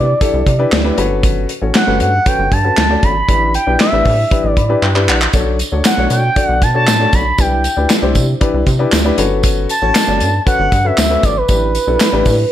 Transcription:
Already playing: C3 D5
0.20 D4 E4 G4 A4, kick, closed hi-hat
0.34 C2
0.46 C3, kick, closed hi-hat
0.59 D4 E4 G4 B4
0.72 D2, snare, clap, closed hi-hat
0.84 D4 E4 G4 B4
0.97 G1 C#4 F#4 A4 B4, closed hi-hat
1.23 kick, closed hi-hat
1.49 closed hi-hat
1.62 A1 C#4 F#4 A4 C#5
1.74 F#5, snare, clap, closed hi-hat
1.87 G1 C#4 F#4 A4 B4
2.00 G2 F#5, closed hi-hat
2.25 C#4 F#4 A4 B4 G5, kick, closed hi-hat
2.39 G1
2.52 G2 A5, kick, closed hi-hat
2.64 C#4 F#4 A4 B4
2.77 D2, snare, clap, closed hi-hat
2.90 C#4 F#4 A4 D5
3.03 G#1 B5, kick, closed hi-hat
3.28 A1 D4 E4 G4 B4, kick, closed hi-hat
3.54 G5, closed hi-hat
3.67 B1 D4 E4 G4 B4
3.80 E5, snare, clap, closed hi-hat
3.92 A1 D4 E4 G4 B4
4.05 A2, kick, open hi-hat
4.31 D4 E4 G4 B4, kick, closed hi-hat
4.44 A1
4.50 D5
4.57 A2 B5, kick, closed hi-hat
4.69 D4 E4 G4 B4
4.82 G2 G5, clap
4.95 D4 E4 G4 B4, clap
5.08 A#1 F#5, clap
5.22 clap
5.33 B1 D4 F#4 A4 C#5, kick, closed hi-hat, tambourine
5.59 closed hi-hat, tambourine
5.72 D2 D4 F#4 A4 C#5
5.84 F#5, snare, clap, closed hi-hat, tambourine
5.97 B1 D4 F#4 A4 C#5
6.10 B2 G5, closed hi-hat, tambourine
6.36 D4 F#4 A4 D5, kick, closed hi-hat
6.46 B1 F#5
6.62 B2 A5, kick, closed hi-hat, tambourine
6.74 D4 F#4 A4 C#5 A5
6.87 A2, snare, clap, closed hi-hat, tambourine
7.00 D4 F#4 A4 C#5
7.13 B1 B5, kick, closed hi-hat, tambourine
7.38 C2 D4 E4 G4 B4 G5, kick, closed hi-hat, tambourine
7.64 closed hi-hat, tambourine
7.77 D2 D4 E4 G4 B4
7.89 snare, clap, closed hi-hat, tambourine
8.02 C2 D4 E4 G4 C5
8.15 C3, kick, closed hi-hat, tambourine
8.41 D4 E4 G4 B4, kick, closed hi-hat
8.54 C2
8.67 C3, kick, closed hi-hat, tambourine
8.79 D4 E4 G4 B4
8.92 D2, snare, clap, closed hi-hat, tambourine
9.05 D4 E4 G4 B4
9.18 G1 C#4 F#4 A4 B4, closed hi-hat, tambourine
9.43 kick, closed hi-hat, tambourine
9.69 A5, closed hi-hat, tambourine
9.82 A1 C#4 F#4 A4 C#5
9.95 snare, clap, closed hi-hat, tambourine
10.08 G1 C#4 F#4 A4 D5
10.20 G2, closed hi-hat, tambourine
10.46 C#4 F#4 A4 B4 F#5, kick, closed hi-hat, tambourine
10.59 G1
10.72 G2, kick, closed hi-hat, tambourine
10.84 C#4 F#4 A4 B4 E5
10.98 D2, snare, clap, closed hi-hat, tambourine
11.10 C#4 F#4 A4 B4
11.23 G#1 D5, kick, closed hi-hat, tambourine
11.37 B4
11.48 A1 D4 E4 G4 B4, kick, closed hi-hat, tambourine
11.75 closed hi-hat, tambourine
11.87 B1 D4 E4 G4 A4
12.00 snare, clap, closed hi-hat, tambourine
12.13 A1 D4 E4 G4 B4
12.25 A2, kick, open hi-hat, tambourine

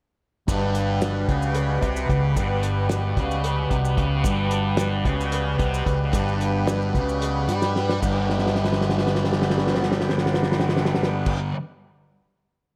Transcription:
0.48 G1 G2 B2 G3 B3 G4 B4, kick, closed hi-hat, maracas
0.75 closed hi-hat, maracas
1.02 snare, closed hi-hat, maracas
1.28 C#2 C#3, kick, closed hi-hat
1.42 maracas
1.55 closed hi-hat
1.81 C2 C3, kick, closed hi-hat
1.96 maracas
2.09 C#2 C#3, kick, snare, closed hi-hat
2.36 G1 G2, kick, closed hi-hat, maracas
2.63 closed hi-hat, maracas
2.89 snare, closed hi-hat, maracas
3.17 C#2 C#3, kick, snare, closed hi-hat
3.31 maracas
3.44 closed hi-hat
3.70 C2 C3, kick, closed hi-hat
3.85 maracas
3.97 C#2 C#3, kick, closed hi-hat
4.24 G1 G2, kick, closed hi-hat, maracas
4.51 closed hi-hat, maracas
4.77 snare, closed hi-hat, maracas
5.05 C#2 C#3, kick, closed hi-hat
5.21 maracas
5.32 closed hi-hat
5.58 C2 C3, kick, closed hi-hat
5.74 maracas
5.85 C#2 C#3, kick, closed hi-hat
6.12 G1 G2, kick, closed hi-hat, maracas
6.28 maracas
6.41 closed hi-hat, maracas
6.67 snare, closed hi-hat, maracas
6.82 maracas
6.94 C#2 C#3, kick, closed hi-hat, maracas
7.09 maracas
7.22 closed hi-hat, maracas
7.48 G2 G3, closed hi-hat
7.62 snare, maracas
7.76 snare
7.89 snare
8.00 G1 G2 D3 G3 B3 G4 B4, kick, crash, maracas
8.05 G3
8.30 snare
8.38 snare
8.47 snare
8.55 snare
8.65 snare
8.73 snare
8.81 snare
8.90 snare
8.98 snare
9.07 snare
9.15 snare
9.24 snare
9.33 snare
9.42 snare
9.50 snare
9.58 snare
9.67 snare
9.75 snare
9.83 snare
9.92 snare
10.01 snare
10.09 snare
10.18 snare
10.26 snare
10.34 snare
10.43 snare
10.52 snare
10.60 snare
10.69 snare
10.77 snare
10.85 snare
10.95 snare
11.03 snare
11.26 kick, crash

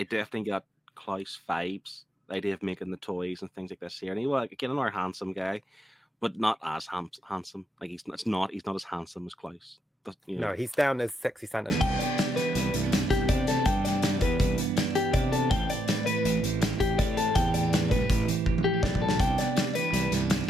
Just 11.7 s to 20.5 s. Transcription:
Already playing: E2 E3 B4
11.80 C2 C3 B3 D4 G4 G5, kick, crash
11.99 B3 D5, closed hi-hat
12.18 G4, snare, closed hi-hat
12.36 E3 B3 B4, snare, closed hi-hat
12.55 C2 D4, snare, closed hi-hat
12.73 C2 G2 A3, closed hi-hat
12.83 B3
12.92 D4, snare, closed hi-hat
13.10 C2 B3 G4, kick, snare, closed hi-hat
13.28 C3 B3 D4 G4 D5, kick, closed hi-hat
13.47 A3 A4, snare, closed hi-hat
13.57 B3
13.65 G2 C3 B3 D4 G4 G5, kick, closed hi-hat
13.85 A3 D5, snare, closed hi-hat
13.94 B3
14.02 G4, snare, closed hi-hat
14.21 E2 E3 B3 B4, kick, closed hi-hat
14.40 C2 D4, kick, closed hi-hat
14.58 G2 B3, closed hi-hat
14.77 D4, snare, closed hi-hat
14.95 B3 G4, closed hi-hat
15.13 C3 B3 D4 G4 D5, kick, closed hi-hat
15.32 B3 A4, closed hi-hat
15.51 A1 A2 C4 G4 B4 G5, kick, closed hi-hat
15.70 C4 D5, closed hi-hat
15.88 B4, snare, closed hi-hat
16.06 E3 A3 B4, closed hi-hat
16.16 C4
16.25 A1 G4, closed hi-hat
16.43 A1 E3 C4, closed hi-hat
16.62 G4, snare, closed hi-hat
16.80 A1 C4 G4, kick, closed hi-hat
16.99 A2 C4 G4 B4 D5, kick, closed hi-hat
17.17 C4 A4, closed hi-hat
17.35 E2 A2 C4 G4 B4 G5, kick, closed hi-hat
17.54 A3 D5, closed hi-hat
17.63 C4
17.73 B4, snare, closed hi-hat
17.91 C2 E3 A3 B4, kick, closed hi-hat
18.01 C4
18.09 A1 G4, kick, snare, closed hi-hat
18.28 E3 C4, closed hi-hat
18.46 G4, kick
18.58 high tom
18.64 A3 G4
18.74 C4
18.83 B1 A2 C4 G4 B4 D5, kick, snare
18.95 kick
19.01 A3 A4
19.09 C4, snare
19.19 C2 C3 B3 D4 G4 G5, kick, closed hi-hat
19.38 B3 D5, snare, closed hi-hat
19.56 G4, snare, closed hi-hat
19.74 E3 A3 B4, closed hi-hat
19.83 B3
19.92 C2 D4, snare, closed hi-hat
20.10 C2 G2 A3, snare, closed hi-hat
20.20 B3
20.30 D4, snare, closed hi-hat

